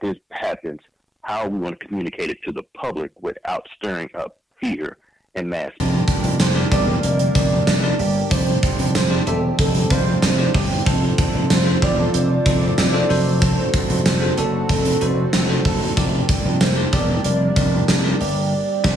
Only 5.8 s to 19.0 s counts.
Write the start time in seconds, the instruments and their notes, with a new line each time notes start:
Already playing: slap bass F1, analog synth pad D3 G3 A#3, clean electric guitar F3 D4 G4, tine electric piano D4 G4 A#4 D5
6.08 clean electric guitar D4, kick, closed hi-hat
6.24 slap bass F1, closed hi-hat
6.39 slap bass F1, clean electric guitar A#3, soft synth lead C5, snare, closed hi-hat, tambourine
6.55 tine electric piano D4 G4 A#4 D5
6.71 slap bass E1, tine electric piano D4 G4 A#4 D5, clean electric guitar G4, soft synth lead D5, kick, closed hi-hat
7.03 slap bass F1, clean electric guitar A#3, soft synth lead D5, closed hi-hat
7.19 closed hi-hat
7.35 slap bass F1, tine electric piano D4 G4 A#4 D5, clean electric guitar D4, kick, closed hi-hat
7.67 slap bass F1, clean electric guitar A#3, snare, closed hi-hat, tambourine
7.82 tine electric piano D4 G4 A#4 D5
7.99 slap bass G1, clean electric guitar G4, open hi-hat
8.30 slap bass F1, clean electric guitar F3 G4, analog synth pad C4, tine electric piano D4 G4 C5 D5, soft synth lead C5, kick, closed hi-hat
8.63 clean electric guitar D4, kick, closed hi-hat
8.79 slap bass F1, closed hi-hat
8.95 slap bass F1, clean electric guitar C4, soft synth lead C5, snare, closed hi-hat, tambourine
9.10 tine electric piano D4 G4 C5 D5
9.26 slap bass E1, tine electric piano D4 G4 C5 E5, clean electric guitar G4, soft synth lead A4, closed hi-hat
9.59 slap bass F1, clean electric guitar C4, soft synth lead A4, kick, closed hi-hat
9.75 closed hi-hat
9.90 slap bass F1, tine electric piano D4 G4 C5 F5, clean electric guitar D4, soft synth lead C5, kick, closed hi-hat
10.22 slap bass F1, clean electric guitar C4, snare, closed hi-hat, tambourine
10.38 tine electric piano D4 G4 C5 D5
10.54 slap bass G1, clean electric guitar G4, kick, open hi-hat
10.86 slap bass F1, analog synth pad F3 A3 F4, clean electric guitar F3 A4, tine electric piano D4 F4 A4 C5, kick, closed hi-hat
11.18 clean electric guitar D4, kick, closed hi-hat
11.34 slap bass F1
11.50 slap bass F1, clean electric guitar C4, soft synth lead C5, snare, closed hi-hat, tambourine
11.66 tine electric piano D4 F4 A4 C5
11.82 slap bass E1, tine electric piano D4 F4 A4 C5, clean electric guitar G4, soft synth lead D5, kick, closed hi-hat
11.98 clean electric guitar A4
12.14 slap bass F1, clean electric guitar C4, soft synth lead D5, closed hi-hat
12.45 slap bass F1, tine electric piano D4 F4 A4 C5, clean electric guitar D4, kick, closed hi-hat
12.78 slap bass F1, clean electric guitar C4, snare, closed hi-hat, tambourine
12.93 tine electric piano D4 F4 A4 C5
13.09 slap bass F1, analog synth pad F#3 F#4, clean electric guitar F#3, tine electric piano D4 F#4 A4 C5, open hi-hat
13.42 clean electric guitar F#3 A4, soft synth lead C5, kick, closed hi-hat
13.74 clean electric guitar D4, kick, closed hi-hat
13.90 slap bass F1, closed hi-hat
14.05 slap bass F1, clean electric guitar C4, soft synth lead C5, snare, closed hi-hat, tambourine
14.21 tine electric piano D4 F#4 A4 C5
14.37 slap bass F#1, tine electric piano D4 F#4 A4 D5, clean electric guitar A4, soft synth lead A4, closed hi-hat
14.69 slap bass F1, clean electric guitar C4, soft synth lead A4, kick, closed hi-hat
14.85 closed hi-hat
15.01 slap bass F1, tine electric piano D4 F#4 A4 C5, clean electric guitar D4, soft synth lead C5, closed hi-hat
15.33 slap bass F1, clean electric guitar C4, snare, closed hi-hat, tambourine
15.49 tine electric piano D4 F#4 A4 C5
15.65 slap bass F#1, clean electric guitar A4, kick, open hi-hat
15.96 slap bass F1, clean electric guitar F3 G4, analog synth pad G3 A#3 D4, tine electric piano D4 G4 A#4 D5, kick, closed hi-hat
16.29 clean electric guitar D4, kick, closed hi-hat
16.45 slap bass F1
16.61 slap bass F1, clean electric guitar A#3, soft synth lead C5, snare, closed hi-hat, tambourine
16.76 tine electric piano D4 G4 A#4 D5
16.93 slap bass E1, tine electric piano D4 G4 A#4 D5, clean electric guitar G4, soft synth lead D5, kick, closed hi-hat
17.24 slap bass F1, clean electric guitar A#3, soft synth lead D5, closed hi-hat
17.56 slap bass F1, tine electric piano D4 G4 A#4 D5, clean electric guitar D4, kick, closed hi-hat
17.88 slap bass F1, clean electric guitar A#3, snare, closed hi-hat, tambourine
18.04 tine electric piano D4 G4 A#4 D5
18.20 slap bass G1, clean electric guitar G4, soft synth lead D5, open hi-hat
18.52 analog synth pad G3 C4
18.84 slap bass F1, tine electric piano D4 G4 C5 D5, kick, snare, crash